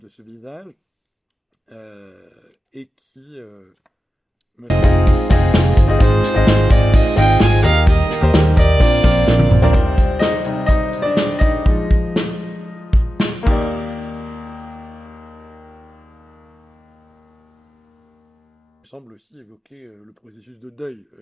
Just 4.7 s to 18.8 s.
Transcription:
Already playing: steel-string acoustic guitar F3 G#3 D#4 F4 C5, upright piano C4 D#4 F4 G#4 D#5, fiddle D#5
4.83 fingered electric bass F1, upright piano C4 D#4 F4 G#4 D#5, steel-string acoustic guitar D#4 F4 C5, kick, hi-hat pedal, open hi-hat
5.06 steel-string acoustic guitar G#3 D#4 F4 C5, kick, hi-hat pedal, open hi-hat
5.30 fingered electric bass F1, upright piano C4 D#4 F4 G#4 D#5, steel-string acoustic guitar D#4 F4 C5, kick, hi-hat pedal, open hi-hat
5.54 fingered electric bass F1, steel-string acoustic guitar F3 G#3 D#4 F4 C5, snare, hi-hat pedal, open hi-hat
5.77 fingered electric bass G1, steel-string acoustic guitar D#4 F4 C5, kick, hi-hat pedal, open hi-hat
5.88 upright piano C4 D#4 F4 G#4 D#5
5.99 fingered electric bass G#1, upright piano G#2 C4 D#4 F4 G#4 D#5, steel-string acoustic guitar G#3 D#4 F4 C5, fiddle C5, kick, hi-hat pedal, open hi-hat
6.24 steel-string acoustic guitar D#4 F4 C5, hi-hat pedal, open hi-hat
6.34 fingered electric bass G#1, upright piano C4 D#4 F4 G#4 D#5
6.47 fingered electric bass G#1, steel-string acoustic guitar G#3 D#4 F4 C5, snare, hi-hat pedal, open hi-hat
6.70 fingered electric bass G#1, upright piano C4 D#4 F4 G#4 D#5, steel-string acoustic guitar D#4 F4 C5, fiddle D5, kick, hi-hat pedal, open hi-hat
6.93 steel-string acoustic guitar G#3 D#4 F4 C5, fiddle D#5, kick, hi-hat pedal, open hi-hat
7.16 fingered electric bass G#1, upright piano C4 D#4 F4 G#4 D#5, steel-string acoustic guitar D#4 F4 C5, fiddle G5, hi-hat pedal, open hi-hat
7.40 fingered electric bass G#1, steel-string acoustic guitar G#3 D#4 F4 C5, fiddle G#5, snare, hi-hat pedal, open hi-hat
7.63 fingered electric bass D#2, upright piano D#3 G4 A#4 D#5, steel-string acoustic guitar A#3 G4 A#4, fiddle F5, hi-hat pedal, open hi-hat
7.87 steel-string acoustic guitar D#3 G3 A#3 G4 A#4, fiddle D#5, kick, hi-hat pedal, open hi-hat
8.10 steel-string acoustic guitar A#3 G4 A#4, hi-hat pedal, open hi-hat
8.21 fingered electric bass D#2, upright piano G4 A#4 C5
8.33 fingered electric bass D#2, steel-string acoustic guitar D#3 G3 A#3 G4 A#4, snare, hi-hat pedal, open hi-hat
8.56 fingered electric bass D#2, steel-string acoustic guitar A#3 G4 A#4, upright piano G4 A#4 D#5, fiddle D5, kick, hi-hat pedal, open hi-hat
8.79 fingered electric bass A#1, upright piano A#2 C4 D4 F4 A#4 D5, steel-string acoustic guitar F3 C4 D4 A#4, kick, hi-hat pedal, open hi-hat
9.03 fingered electric bass A#1, steel-string acoustic guitar F3 C4 D4 A#4, upright piano C4 D4 F4 A#4 D5, kick, hi-hat pedal, open hi-hat
9.27 fingered electric bass A#1, steel-string acoustic guitar A#2 D3 F3 C4 D4 A#4, snare
9.39 high tom
9.50 fingered electric bass A#1, steel-string acoustic guitar F3 C4 D4 A#4, mid tom
9.62 upright piano C4 D4 F4 A#4 D5, floor tom
9.73 upright piano C3 G3 C4 D#4 C5, kick, closed hi-hat
9.98 kick, closed hi-hat
10.19 upright piano D#4 D#5, snare, closed hi-hat
10.45 upright piano C3 G3 D#4, closed hi-hat
10.66 upright piano D#4 D#5, kick, closed hi-hat
10.93 closed hi-hat
11.02 upright piano D4 D5
11.17 snare, closed hi-hat
11.39 upright piano D#4 D#5, kick, closed hi-hat
11.66 upright piano F3 G#3 D#4, kick
11.91 kick
12.16 snare
12.93 kick
13.20 snare
13.43 upright piano A#3 D#4, kick
13.47 upright piano D#2 G4 D5, ride

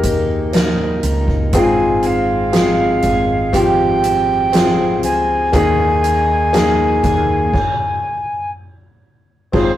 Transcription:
Already playing: fretless electric bass D#2, steel-string acoustic guitar D#3 A#3 G#4, grand piano A#3 D#4 G4 G#4, recorder A#4
0.03 steel-string acoustic guitar D#4, kick, closed hi-hat
0.53 grand piano A#3 D#4 A#4, steel-string acoustic guitar G#4, snare, closed hi-hat
1.03 fretless electric bass C#2, steel-string acoustic guitar D#4, closed hi-hat
1.28 kick
1.53 fretless electric bass G#1, steel-string acoustic guitar G#2, grand piano G#2 C4 F4 G#4, recorder G#5, kick, closed hi-hat
2.03 steel-string acoustic guitar C4, recorder F5, closed hi-hat
2.52 steel-string acoustic guitar G#3, grand piano C4 F4 G#4, snare, closed hi-hat
3.02 fretless electric bass G#1, steel-string acoustic guitar G#4, kick, closed hi-hat
3.53 steel-string acoustic guitar F3, grand piano C4 F4 G4, recorder G5, kick, closed hi-hat
4.03 steel-string acoustic guitar C4, closed hi-hat
4.52 grand piano C4 F4 G#4, steel-string acoustic guitar G#4, snare, closed hi-hat
5.03 fretless electric bass C#2, steel-string acoustic guitar C4, recorder G#5, closed hi-hat
5.52 fretless electric bass D#2, steel-string acoustic guitar D#3, grand piano D#3 A#3 D#4 G#4, kick, closed hi-hat
6.04 steel-string acoustic guitar D#4, closed hi-hat
6.53 grand piano A#3 D#4 G#4, steel-string acoustic guitar A#3, snare, closed hi-hat
7.03 fretless electric bass D#2, steel-string acoustic guitar G#4, kick, closed hi-hat
7.54 kick, crash
9.52 fretless electric bass G#1, grand piano G#2 C4 F4 G#4, steel-string acoustic guitar G#2, recorder C#5, kick, crash
9.58 recorder C5

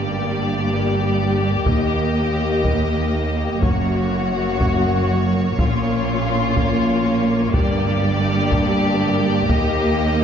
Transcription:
Already playing: double bass section G1, cello section G2, viola section A#3, french horn section A#3 G4, violin section G4 D5
1.65 double bass section D#2, cello section D#2, viola section A#3, violin section D#5, taiko
2.64 taiko
3.60 double bass section F#1, cello section F#2, french horn section A#3 F#4, violin section F#4 C#5, taiko
4.61 taiko
5.58 double bass section A#1, cello section A#2, viola section A#3, french horn section C#4, violin section F4, taiko
6.57 taiko
7.54 double bass section G1, cello section G2, french horn section A#3 D4, violin section G4 D5, taiko
8.52 taiko
9.49 double bass section D#2, cello section D#2, viola section A#3, french horn section G4, violin section D#5, taiko

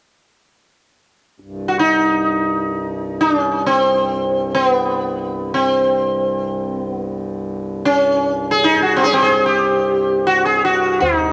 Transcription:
1.40 harmonium C2 G2
1.68 sitar F#4
1.79 sitar D#4
3.20 sitar D4
3.38 sitar C#4
3.66 sitar C4
4.54 sitar C4
4.69 sitar B3
5.54 sitar C4
6.84 sitar B3
7.85 sitar C#4
8.51 sitar G#4
8.64 sitar D#4
8.82 sitar F#4
8.96 sitar C4
9.04 sitar C#4 G#4
9.13 sitar C4 G4
9.22 sitar G#4
9.46 sitar G4
10.27 sitar F#4
10.46 sitar G#4
10.65 sitar F#4
11.01 harmonium C2 G2, sitar D#4, tabla tin, tabla ge

